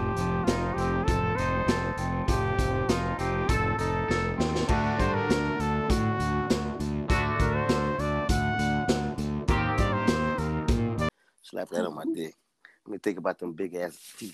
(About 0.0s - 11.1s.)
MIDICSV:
0, 0, Header, 1, 5, 480
1, 0, Start_track
1, 0, Tempo, 600601
1, 1827, Time_signature, 4, 2, 24, 8
1, 8862, End_track
2, 0, Start_track
2, 0, Title_t, "Trumpet"
2, 0, Program_c, 0, 56
2, 0, Note_on_c, 0, 67, 80
2, 353, Note_on_c, 0, 65, 79
2, 365, Note_off_c, 0, 67, 0
2, 586, Note_on_c, 0, 67, 81
2, 598, Note_off_c, 0, 65, 0
2, 830, Note_on_c, 0, 69, 98
2, 842, Note_off_c, 0, 67, 0
2, 1085, Note_on_c, 0, 72, 86
2, 1097, Note_off_c, 0, 69, 0
2, 1576, Note_off_c, 0, 72, 0
2, 1826, Note_on_c, 0, 67, 93
2, 2316, Note_on_c, 0, 65, 76
2, 2328, Note_off_c, 0, 67, 0
2, 2544, Note_off_c, 0, 65, 0
2, 2549, Note_on_c, 0, 67, 85
2, 2788, Note_on_c, 0, 69, 105
2, 2800, Note_off_c, 0, 67, 0
2, 3020, Note_off_c, 0, 69, 0
2, 3025, Note_on_c, 0, 69, 82
2, 3476, Note_off_c, 0, 69, 0
2, 3984, Note_on_c, 0, 72, 92
2, 4109, Note_on_c, 0, 70, 99
2, 4121, Note_off_c, 0, 72, 0
2, 4478, Note_on_c, 0, 69, 82
2, 4490, Note_off_c, 0, 70, 0
2, 4716, Note_on_c, 0, 66, 82
2, 4728, Note_off_c, 0, 69, 0
2, 5433, Note_off_c, 0, 66, 0
2, 5919, Note_on_c, 0, 70, 70
2, 6027, Note_on_c, 0, 72, 85
2, 6039, Note_off_c, 0, 70, 0
2, 6393, Note_on_c, 0, 74, 82
2, 6405, Note_off_c, 0, 72, 0
2, 6630, Note_off_c, 0, 74, 0
2, 6633, Note_on_c, 0, 78, 93
2, 7316, Note_off_c, 0, 78, 0
2, 7827, Note_on_c, 0, 74, 95
2, 7937, Note_on_c, 0, 72, 96
2, 7949, Note_off_c, 0, 74, 0
2, 8300, Note_on_c, 0, 70, 70
2, 8312, Note_off_c, 0, 72, 0
2, 8540, Note_off_c, 0, 70, 0
2, 8794, Note_on_c, 0, 74, 90
2, 8862, Note_off_c, 0, 74, 0
2, 8862, End_track
3, 0, Start_track
3, 0, Title_t, "Clean electric guitar"
3, 0, Program_c, 1, 27
3, 0, Note_on_c, 1, 53, 60
3, 141, Note_off_c, 1, 53, 0
3, 151, Note_on_c, 1, 53, 61
3, 388, Note_on_c, 1, 63, 57
3, 630, Note_on_c, 1, 60, 62
3, 865, Note_on_c, 1, 69, 71
3, 1106, Note_off_c, 1, 63, 0
3, 1116, Note_on_c, 1, 63, 63
3, 1339, Note_off_c, 1, 69, 0
3, 1349, Note_on_c, 1, 69, 71
3, 1351, Note_off_c, 1, 53, 0
3, 1576, Note_off_c, 1, 60, 0
3, 1585, Note_on_c, 1, 60, 62
3, 1819, Note_on_c, 1, 53, 68
3, 2056, Note_off_c, 1, 53, 0
3, 2066, Note_on_c, 1, 53, 54
3, 2299, Note_off_c, 1, 63, 0
3, 2309, Note_on_c, 1, 63, 62
3, 2537, Note_off_c, 1, 60, 0
3, 2546, Note_on_c, 1, 60, 63
3, 2551, Note_off_c, 1, 69, 0
3, 2788, Note_on_c, 1, 69, 72
3, 3015, Note_off_c, 1, 63, 0
3, 3025, Note_on_c, 1, 63, 55
3, 3254, Note_off_c, 1, 69, 0
3, 3263, Note_on_c, 1, 69, 75
3, 3269, Note_off_c, 1, 53, 0
3, 3489, Note_off_c, 1, 60, 0
3, 3499, Note_on_c, 1, 60, 65
3, 3740, Note_on_c, 1, 50, 83
3, 3745, Note_off_c, 1, 60, 0
3, 3747, Note_off_c, 1, 69, 0
3, 3748, Note_off_c, 1, 63, 0
3, 3749, Note_on_c, 1, 57, 74
3, 3756, Note_on_c, 1, 62, 74
3, 3759, Note_on_c, 1, 66, 75
3, 5650, Note_off_c, 1, 50, 0
3, 5654, Note_off_c, 1, 57, 0
3, 5658, Note_off_c, 1, 62, 0
3, 5659, Note_off_c, 1, 66, 0
3, 5661, Note_on_c, 1, 50, 74
3, 5668, Note_on_c, 1, 57, 82
3, 5673, Note_on_c, 1, 62, 79
3, 5677, Note_on_c, 1, 66, 84
3, 7566, Note_off_c, 1, 50, 0
3, 7569, Note_off_c, 1, 57, 0
3, 7572, Note_off_c, 1, 62, 0
3, 7574, Note_off_c, 1, 66, 0
3, 7577, Note_on_c, 1, 51, 77
3, 7582, Note_on_c, 1, 58, 83
3, 7589, Note_on_c, 1, 60, 81
3, 7596, Note_on_c, 1, 67, 85
3, 8862, Note_off_c, 1, 51, 0
3, 8862, Note_off_c, 1, 58, 0
3, 8862, Note_off_c, 1, 60, 0
3, 8862, Note_off_c, 1, 67, 0
3, 8862, End_track
4, 0, Start_track
4, 0, Title_t, "Fingered electric bass"
4, 0, Program_c, 2, 33
4, 131, Note_on_c, 2, 29, 85
4, 314, Note_off_c, 2, 29, 0
4, 371, Note_on_c, 2, 29, 80
4, 555, Note_off_c, 2, 29, 0
4, 608, Note_on_c, 2, 29, 77
4, 793, Note_off_c, 2, 29, 0
4, 860, Note_on_c, 2, 29, 81
4, 1042, Note_off_c, 2, 29, 0
4, 1098, Note_on_c, 2, 29, 82
4, 1280, Note_off_c, 2, 29, 0
4, 1328, Note_on_c, 2, 29, 84
4, 1515, Note_off_c, 2, 29, 0
4, 1572, Note_on_c, 2, 29, 84
4, 1757, Note_off_c, 2, 29, 0
4, 1821, Note_on_c, 2, 29, 89
4, 2003, Note_off_c, 2, 29, 0
4, 2065, Note_on_c, 2, 29, 82
4, 2246, Note_off_c, 2, 29, 0
4, 2305, Note_on_c, 2, 29, 88
4, 2486, Note_off_c, 2, 29, 0
4, 2545, Note_on_c, 2, 29, 78
4, 2726, Note_off_c, 2, 29, 0
4, 2787, Note_on_c, 2, 29, 77
4, 2968, Note_off_c, 2, 29, 0
4, 3026, Note_on_c, 2, 29, 71
4, 3207, Note_off_c, 2, 29, 0
4, 3268, Note_on_c, 2, 29, 85
4, 3448, Note_off_c, 2, 29, 0
4, 3505, Note_on_c, 2, 39, 75
4, 3686, Note_off_c, 2, 39, 0
4, 3751, Note_on_c, 2, 38, 92
4, 3905, Note_off_c, 2, 38, 0
4, 3987, Note_on_c, 2, 43, 83
4, 4142, Note_off_c, 2, 43, 0
4, 4230, Note_on_c, 2, 38, 89
4, 4384, Note_off_c, 2, 38, 0
4, 4470, Note_on_c, 2, 38, 78
4, 4624, Note_off_c, 2, 38, 0
4, 4710, Note_on_c, 2, 45, 83
4, 4864, Note_off_c, 2, 45, 0
4, 4950, Note_on_c, 2, 38, 77
4, 5103, Note_off_c, 2, 38, 0
4, 5201, Note_on_c, 2, 38, 77
4, 5351, Note_off_c, 2, 38, 0
4, 5430, Note_on_c, 2, 38, 83
4, 5584, Note_off_c, 2, 38, 0
4, 5674, Note_on_c, 2, 38, 97
4, 5826, Note_off_c, 2, 38, 0
4, 5910, Note_on_c, 2, 38, 78
4, 6063, Note_off_c, 2, 38, 0
4, 6144, Note_on_c, 2, 38, 82
4, 6299, Note_off_c, 2, 38, 0
4, 6381, Note_on_c, 2, 38, 82
4, 6537, Note_off_c, 2, 38, 0
4, 6623, Note_on_c, 2, 38, 89
4, 6778, Note_off_c, 2, 38, 0
4, 6857, Note_on_c, 2, 38, 81
4, 7013, Note_off_c, 2, 38, 0
4, 7096, Note_on_c, 2, 38, 87
4, 7252, Note_off_c, 2, 38, 0
4, 7335, Note_on_c, 2, 38, 93
4, 7491, Note_off_c, 2, 38, 0
4, 7579, Note_on_c, 2, 39, 88
4, 7734, Note_off_c, 2, 39, 0
4, 7816, Note_on_c, 2, 43, 76
4, 7971, Note_off_c, 2, 43, 0
4, 8058, Note_on_c, 2, 39, 80
4, 8212, Note_off_c, 2, 39, 0
4, 8296, Note_on_c, 2, 39, 85
4, 8451, Note_off_c, 2, 39, 0
4, 8534, Note_on_c, 2, 46, 88
4, 8689, Note_off_c, 2, 46, 0
4, 8772, Note_on_c, 2, 39, 80
4, 8862, Note_off_c, 2, 39, 0
4, 8862, End_track
5, 0, Start_track
5, 0, Title_t, "Drums"
5, 133, Note_on_c, 9, 42, 58
5, 213, Note_off_c, 9, 42, 0
5, 377, Note_on_c, 9, 42, 69
5, 381, Note_on_c, 9, 38, 103
5, 457, Note_off_c, 9, 42, 0
5, 461, Note_off_c, 9, 38, 0
5, 623, Note_on_c, 9, 42, 53
5, 703, Note_off_c, 9, 42, 0
5, 862, Note_on_c, 9, 36, 99
5, 862, Note_on_c, 9, 42, 75
5, 942, Note_off_c, 9, 36, 0
5, 942, Note_off_c, 9, 42, 0
5, 1104, Note_on_c, 9, 42, 52
5, 1184, Note_off_c, 9, 42, 0
5, 1344, Note_on_c, 9, 42, 73
5, 1348, Note_on_c, 9, 38, 93
5, 1423, Note_off_c, 9, 42, 0
5, 1427, Note_off_c, 9, 38, 0
5, 1580, Note_on_c, 9, 42, 62
5, 1660, Note_off_c, 9, 42, 0
5, 1822, Note_on_c, 9, 42, 75
5, 1825, Note_on_c, 9, 36, 96
5, 1902, Note_off_c, 9, 42, 0
5, 1905, Note_off_c, 9, 36, 0
5, 2067, Note_on_c, 9, 36, 70
5, 2069, Note_on_c, 9, 42, 57
5, 2147, Note_off_c, 9, 36, 0
5, 2149, Note_off_c, 9, 42, 0
5, 2309, Note_on_c, 9, 42, 82
5, 2313, Note_on_c, 9, 38, 93
5, 2389, Note_off_c, 9, 42, 0
5, 2393, Note_off_c, 9, 38, 0
5, 2549, Note_on_c, 9, 42, 55
5, 2629, Note_off_c, 9, 42, 0
5, 2789, Note_on_c, 9, 36, 97
5, 2789, Note_on_c, 9, 42, 78
5, 2869, Note_off_c, 9, 36, 0
5, 2869, Note_off_c, 9, 42, 0
5, 3027, Note_on_c, 9, 42, 52
5, 3106, Note_off_c, 9, 42, 0
5, 3278, Note_on_c, 9, 38, 53
5, 3358, Note_off_c, 9, 38, 0
5, 3516, Note_on_c, 9, 38, 75
5, 3595, Note_off_c, 9, 38, 0
5, 3637, Note_on_c, 9, 38, 72
5, 3717, Note_off_c, 9, 38, 0
5, 3743, Note_on_c, 9, 49, 78
5, 3750, Note_on_c, 9, 36, 103
5, 3823, Note_off_c, 9, 49, 0
5, 3830, Note_off_c, 9, 36, 0
5, 3992, Note_on_c, 9, 36, 76
5, 3994, Note_on_c, 9, 42, 55
5, 4072, Note_off_c, 9, 36, 0
5, 4074, Note_off_c, 9, 42, 0
5, 4237, Note_on_c, 9, 42, 76
5, 4241, Note_on_c, 9, 38, 105
5, 4317, Note_off_c, 9, 42, 0
5, 4321, Note_off_c, 9, 38, 0
5, 4476, Note_on_c, 9, 42, 55
5, 4556, Note_off_c, 9, 42, 0
5, 4714, Note_on_c, 9, 36, 104
5, 4716, Note_on_c, 9, 42, 83
5, 4794, Note_off_c, 9, 36, 0
5, 4796, Note_off_c, 9, 42, 0
5, 4955, Note_on_c, 9, 42, 58
5, 5035, Note_off_c, 9, 42, 0
5, 5194, Note_on_c, 9, 42, 76
5, 5198, Note_on_c, 9, 38, 100
5, 5274, Note_off_c, 9, 42, 0
5, 5278, Note_off_c, 9, 38, 0
5, 5436, Note_on_c, 9, 42, 60
5, 5516, Note_off_c, 9, 42, 0
5, 5672, Note_on_c, 9, 36, 102
5, 5678, Note_on_c, 9, 42, 80
5, 5752, Note_off_c, 9, 36, 0
5, 5758, Note_off_c, 9, 42, 0
5, 5911, Note_on_c, 9, 36, 81
5, 5911, Note_on_c, 9, 42, 60
5, 5991, Note_off_c, 9, 36, 0
5, 5991, Note_off_c, 9, 42, 0
5, 6146, Note_on_c, 9, 42, 83
5, 6150, Note_on_c, 9, 38, 108
5, 6226, Note_off_c, 9, 42, 0
5, 6230, Note_off_c, 9, 38, 0
5, 6389, Note_on_c, 9, 42, 56
5, 6469, Note_off_c, 9, 42, 0
5, 6625, Note_on_c, 9, 42, 90
5, 6627, Note_on_c, 9, 36, 100
5, 6705, Note_off_c, 9, 42, 0
5, 6707, Note_off_c, 9, 36, 0
5, 6865, Note_on_c, 9, 42, 57
5, 6945, Note_off_c, 9, 42, 0
5, 7101, Note_on_c, 9, 42, 77
5, 7105, Note_on_c, 9, 38, 100
5, 7181, Note_off_c, 9, 42, 0
5, 7185, Note_off_c, 9, 38, 0
5, 7337, Note_on_c, 9, 42, 59
5, 7416, Note_off_c, 9, 42, 0
5, 7575, Note_on_c, 9, 42, 66
5, 7581, Note_on_c, 9, 36, 105
5, 7654, Note_off_c, 9, 42, 0
5, 7661, Note_off_c, 9, 36, 0
5, 7814, Note_on_c, 9, 42, 59
5, 7819, Note_on_c, 9, 36, 82
5, 7894, Note_off_c, 9, 42, 0
5, 7899, Note_off_c, 9, 36, 0
5, 8050, Note_on_c, 9, 42, 78
5, 8054, Note_on_c, 9, 38, 117
5, 8130, Note_off_c, 9, 42, 0
5, 8134, Note_off_c, 9, 38, 0
5, 8298, Note_on_c, 9, 42, 52
5, 8378, Note_off_c, 9, 42, 0
5, 8537, Note_on_c, 9, 42, 78
5, 8539, Note_on_c, 9, 36, 112
5, 8617, Note_off_c, 9, 42, 0
5, 8619, Note_off_c, 9, 36, 0
5, 8779, Note_on_c, 9, 42, 48
5, 8859, Note_off_c, 9, 42, 0
5, 8862, End_track
0, 0, End_of_file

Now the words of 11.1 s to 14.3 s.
Slap that on my dick. Let me think about them big ass teeth